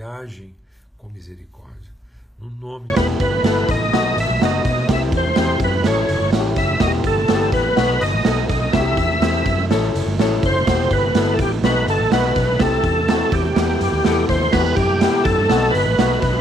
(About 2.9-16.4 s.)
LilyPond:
<<
  \new Staff \with { instrumentName = "Tonewheel organ" } { \time 4/4 \key e \minor \tempo 4 = 124 b'8 b'4 dis''4 e''8 dis''4 | e''8 c''4 b'8 cis''4 r8 e''8 | dis''8 a'4 b'4 dis''4 dis''8 | e''2 r4. c''8~ |
c''8 b'8.~ b'32 a'32 g'8 b'8 a'8 b'4 | a'4. g'2 c''8 | b'8 g'4 a'4 b'4 b'8 | }
  \new Staff \with { instrumentName = "Grand piano" } { \time 4/4 \key e \minor <b e' g'>8 r8 <b e' a'>8 r8 <b dis' fis'>8 r8 <b dis' fis'>8 r8 | <c' dis' e' g'>8 r8 <c' e' g'>8 r8 <cis' e' a'>8 r8 <cis' e' fis' g'>8 r8 | <b e' fis' g'>8 r8 <b e' fis' g'>8 r8 <b dis' fis'>8 r8 <b dis' a'>8 r8 | <c' e' fis' g'>8 r8 <c' e' g'>8 r8 <cis' e' a'>8 r8 <cis' e' a'>8 r8 |
<b e' fis' g'>8 r8 <b e' a'>8 r8 <b c' dis' fis'>8 r8 <b dis' fis'>8 r8 | <c' e' g'>8 r8 <c' e' fis'>8 r8 <b e' g'>8 r8 <b e' a'>8 r8 | <b e' fis' g'>8 r8 <b e' g'>8 r8 <b c' dis' fis'>8 r8 <b dis' fis'>8 r8 | }
  \new Staff \with { instrumentName = "Fingered electric bass" } { \clef bass \time 4/4 \key e \minor e,,8 g,,8 g,,8 a,,8 b,,8 a,,16 b,,16 fis,,8 b,8 | c,8 e,8 e,8 fis,8 a,,8 fis,,16 g,,16 a,,8 fis,,8 | e,,8 g,,8 g,,8 a,,8 b,,8 g,,16 a,,16 b,,8 b,,8 | c,8 e,8 e,8 fis,8 a,,8 fis,,16 g,,16 a,,8 fis,,8 |
e,,8 g,,8 g,,8 a,,8 b,,8 g,,16 a,,16 b,,8 b,,8 | c,8 e,4 e,8 e,8 fis,16 dis,16 e,8 dis,8 | e,8 fis,8. r16 fis,16 g,16 b,,8 g,,16 a,,16 b,,8 b,,8 | }
  \new DrumStaff \with { instrumentName = "Drums" } \drummode { \time 4/4 <hh bd sn>8 <hh bd>8 <hh sn>8 <hh bd>8 <hh sn>8 hh8 <hh sn>8 <hh bd sn>8 | <hh bd sn>8 <hh bd>8 <hh sn>8 <hh bd>8 <hh sn>8 hh8 <hh sn>8 <hh bd sn>8 | <hh bd sn>8 <hh bd>8 <hh sn>8 <hh bd>8 <hh sn>8 hh8 <hh sn>8 <hh bd sn>8 | <hh bd sn>8 <hh bd>8 <hh sn>8 <hh bd>8 <hh sn>8 hh8 <hh sn>8 <hh bd>8 |
<hh bd sn>8 <hh bd>8 <hh sn>8 <hh bd>8 <hh sn>8 hh8 <hh sn>8 <hh bd sn>8 | <hh bd sn>8 <hh bd>8 <hh sn>8 <hh bd>8 <hh sn>8 hh8 <hh sn>8 <hh bd sn>8 | <cymc bd sn>8 <hh bd>8 <hh sn>8 <hh bd>8 <hh sn>8 hh8 <hh sn>8 <hh bd sn>8 | }
>>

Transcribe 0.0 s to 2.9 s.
e agem com misericórdia. No nome